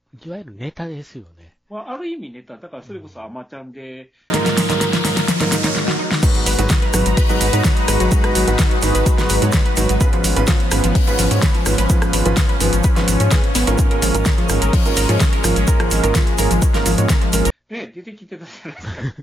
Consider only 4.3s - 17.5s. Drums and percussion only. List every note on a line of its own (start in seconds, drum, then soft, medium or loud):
4.34 snare medium
4.34 closed hi-hat medium
4.34 shaker soft
4.46 snare medium
4.46 closed hi-hat soft
4.46 shaker soft
4.57 snare loud
4.57 open hi-hat loud
4.57 shaker medium
4.70 snare medium
4.70 closed hi-hat medium
4.70 shaker soft
4.81 snare loud
4.81 closed hi-hat medium
4.81 shaker soft
4.93 snare medium
4.93 closed hi-hat soft
4.93 shaker soft
5.05 snare loud
5.05 open hi-hat medium
5.05 shaker medium
5.17 snare medium
5.17 closed hi-hat medium
5.17 shaker soft
5.28 snare loud
5.28 closed hi-hat medium
5.28 shaker soft
5.41 snare medium
5.41 closed hi-hat soft
5.41 shaker soft
5.52 snare loud
5.52 open hi-hat loud
5.52 shaker medium
5.64 snare medium
5.64 closed hi-hat medium
5.64 shaker soft
5.76 snare medium
5.88 snare medium
6.11 snare medium
6.23 kick loud
6.23 closed hi-hat medium
6.23 crash loud
6.23 shaker medium
6.23 shaker soft
6.35 closed hi-hat soft
6.46 open hi-hat loud
6.46 shaker medium
6.59 closed hi-hat medium
6.59 shaker soft
6.69 kick loud
6.69 snare loud
6.69 closed hi-hat medium
6.69 shaker medium
6.69 shaker soft
6.82 closed hi-hat soft
6.93 cross-stick medium
6.93 open hi-hat medium
6.93 shaker medium
7.06 closed hi-hat medium
7.06 shaker soft
7.17 kick loud
7.17 closed hi-hat medium
7.17 open hi-hat medium
7.17 shaker soft
7.29 closed hi-hat soft
7.29 shaker soft
7.41 snare soft
7.41 open hi-hat loud
7.41 shaker medium
7.53 closed hi-hat medium
7.53 shaker soft
7.64 kick loud
7.64 snare loud
7.64 closed hi-hat medium
7.64 shaker medium
7.64 shaker soft
7.77 closed hi-hat soft
7.88 cross-stick medium
7.88 open hi-hat medium
7.88 shaker medium
8.00 closed hi-hat medium
8.00 shaker soft
8.12 kick loud
8.12 closed hi-hat medium
8.12 shaker medium
8.12 shaker soft
8.24 cross-stick medium
8.24 closed hi-hat soft
8.35 open hi-hat loud
8.35 shaker medium
8.48 closed hi-hat medium
8.48 shaker soft
8.59 kick loud
8.59 snare loud
8.59 closed hi-hat medium
8.59 shaker medium
8.59 shaker soft
8.71 closed hi-hat soft
8.82 open hi-hat medium
8.82 shaker medium
8.95 closed hi-hat medium
8.95 shaker soft
9.06 kick loud
9.06 closed hi-hat medium
9.06 shaker medium
9.06 shaker soft
9.18 snare soft
9.18 closed hi-hat soft
9.18 shaker soft
9.29 open hi-hat loud
9.29 shaker medium
9.42 closed hi-hat medium
9.42 shaker soft
9.52 kick loud
9.52 snare loud
9.52 closed hi-hat medium
9.52 shaker medium
9.54 shaker soft
9.66 closed hi-hat soft
9.76 open hi-hat medium
9.76 shaker medium
9.89 closed hi-hat medium
9.89 shaker soft
10.01 kick loud
10.01 closed hi-hat soft
10.01 shaker medium
10.01 shaker soft
10.13 closed hi-hat soft
10.24 open hi-hat loud
10.24 shaker medium
10.36 closed hi-hat medium
10.36 shaker soft
10.47 kick loud
10.47 snare loud
10.47 closed hi-hat medium
10.47 shaker medium
10.47 shaker soft
10.60 closed hi-hat soft
10.71 cross-stick medium
10.71 open hi-hat medium
10.71 shaker medium
10.84 closed hi-hat medium
10.84 shaker soft
10.95 kick loud
10.95 closed hi-hat medium
10.95 open hi-hat medium
10.95 shaker soft
11.07 closed hi-hat soft
11.07 shaker soft
11.18 snare medium
11.18 open hi-hat loud
11.18 shaker medium
11.31 closed hi-hat medium
11.31 shaker soft
11.42 kick loud
11.42 snare loud
11.42 closed hi-hat medium
11.42 shaker medium
11.42 shaker soft
11.55 closed hi-hat soft
11.66 cross-stick medium
11.66 open hi-hat medium
11.66 shaker medium
11.78 closed hi-hat soft
11.78 shaker soft
11.90 kick loud
11.90 closed hi-hat soft
11.90 shaker medium
11.90 shaker soft
12.02 cross-stick medium
12.02 closed hi-hat soft
12.02 shaker soft
12.13 open hi-hat loud
12.13 shaker medium
12.26 closed hi-hat soft
12.26 shaker soft
12.36 kick loud
12.36 snare loud
12.36 closed hi-hat medium
12.36 shaker medium
12.36 shaker soft
12.49 closed hi-hat soft
12.61 open hi-hat medium
12.61 shaker medium
12.73 closed hi-hat medium
12.73 shaker soft
12.84 kick loud
12.84 closed hi-hat soft
12.84 shaker medium
12.84 shaker soft
12.96 snare soft
12.96 closed hi-hat soft
12.96 shaker soft
13.08 open hi-hat loud
13.08 shaker medium
13.20 closed hi-hat soft
13.20 shaker soft
13.31 kick loud
13.31 snare loud
13.31 closed hi-hat soft
13.31 shaker medium
13.31 shaker soft
13.44 closed hi-hat soft
13.55 snare loud
13.55 open hi-hat medium
13.55 shaker medium
13.67 closed hi-hat medium
13.67 shaker soft
13.78 kick loud
13.78 closed hi-hat soft
13.78 shaker medium
13.78 shaker soft
13.91 closed hi-hat soft
14.02 open hi-hat loud
14.02 shaker medium
14.15 closed hi-hat soft
14.15 shaker soft
14.25 kick loud
14.25 snare loud
14.25 closed hi-hat medium
14.25 shaker medium
14.25 shaker soft
14.38 closed hi-hat soft
14.49 cross-stick medium
14.49 open hi-hat medium
14.49 shaker medium
14.62 closed hi-hat medium
14.62 shaker soft
14.73 kick loud
14.73 closed hi-hat medium
14.73 open hi-hat medium
14.73 shaker soft
14.85 closed hi-hat soft
14.85 shaker soft
14.96 snare soft
14.96 open hi-hat loud
14.96 shaker medium
15.09 closed hi-hat soft
15.09 shaker soft
15.20 kick loud
15.20 snare loud
15.20 closed hi-hat medium
15.20 shaker medium
15.20 shaker soft
15.33 closed hi-hat soft
15.44 cross-stick medium
15.44 open hi-hat medium
15.44 shaker medium
15.56 closed hi-hat soft
15.56 shaker soft
15.67 kick loud
15.67 closed hi-hat medium
15.67 shaker medium
15.67 shaker soft
15.80 cross-stick medium
15.80 closed hi-hat soft
15.91 open hi-hat loud
15.91 shaker medium
16.04 closed hi-hat medium
16.04 shaker soft
16.15 kick loud
16.15 snare loud
16.15 closed hi-hat medium
16.15 shaker medium
16.15 shaker soft
16.27 closed hi-hat soft
16.38 open hi-hat medium
16.38 shaker medium
16.51 closed hi-hat medium
16.51 shaker soft
16.62 kick loud
16.62 closed hi-hat medium
16.62 shaker medium
16.62 shaker soft
16.74 snare soft
16.74 closed hi-hat soft
16.74 shaker soft
16.86 open hi-hat loud
16.86 shaker medium
16.98 closed hi-hat soft
16.98 shaker soft
17.09 kick loud
17.09 snare loud
17.09 closed hi-hat medium
17.09 shaker medium
17.09 shaker soft
17.22 closed hi-hat soft
17.33 open hi-hat medium
17.33 shaker medium
17.45 closed hi-hat soft
17.45 shaker soft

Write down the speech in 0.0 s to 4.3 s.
いわゆるネタですよね。まあ、ある意味ネタ。だからそれこそアマちゃんで、